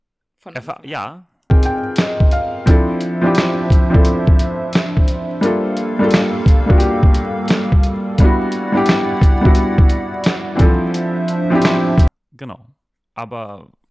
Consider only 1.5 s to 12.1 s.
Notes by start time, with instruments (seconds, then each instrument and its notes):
Already playing: felt piano G#3 C4 D#4 F4 G4 A#4 G5 G#5
1.51 kick
1.63 felt piano G5, closed hi-hat
1.96 snare, clap, closed hi-hat
2.00 felt piano D#5
2.20 kick
2.31 felt piano F5, closed hi-hat
2.66 felt piano F3 C4 D4 E4, analog synth pad F3 D4 C5 E5, kick, closed hi-hat
2.71 felt piano A4
3.01 closed hi-hat
3.21 felt piano F3 C4 D4 E4
3.26 felt piano G4
3.35 snare, closed hi-hat
3.39 clap
3.70 kick, closed hi-hat
3.90 felt piano F3 C4 D4 E4
3.94 felt piano A4, kick
4.05 closed hi-hat
4.27 kick
4.39 closed hi-hat
4.73 snare, clap, closed hi-hat
4.97 kick
5.08 closed hi-hat
5.41 felt piano G3 A#3 D4 F4, analog synth pad G3 A#3 A4 F5, closed hi-hat
5.46 felt piano A4
5.77 closed hi-hat
5.99 felt piano G3 A#3 D4 F4
6.04 felt piano A4
6.11 snare, closed hi-hat
6.15 clap
6.46 kick, closed hi-hat
6.66 felt piano G3 A#3 D4 F4, kick
6.71 felt piano F#4
6.78 felt piano G4, closed hi-hat
7.03 kick
7.14 closed hi-hat
7.48 snare, clap, closed hi-hat
7.72 kick
7.83 closed hi-hat
8.18 felt piano G3 B3, analog synth pad E4 D5 F#5, kick, closed hi-hat
8.22 felt piano D4 E4 F#4
8.52 closed hi-hat
8.72 felt piano G3 B3 D4 E4
8.77 felt piano G4
8.86 snare, closed hi-hat
8.90 clap
9.21 kick, closed hi-hat
9.41 felt piano G3 B3 D4 E4, kick
9.46 felt piano F#4
9.55 closed hi-hat
9.78 kick
9.89 closed hi-hat
10.24 snare, clap, closed hi-hat
10.55 felt piano E3 C4 D4 E4, closed hi-hat
10.60 analog synth pad F3 D4 C5 E5, felt piano F3 A4, kick
10.94 closed hi-hat
11.28 closed hi-hat
11.50 felt piano F3 C4 D4 E4
11.55 felt piano G4
11.62 snare, closed hi-hat
11.66 clap
11.98 kick, closed hi-hat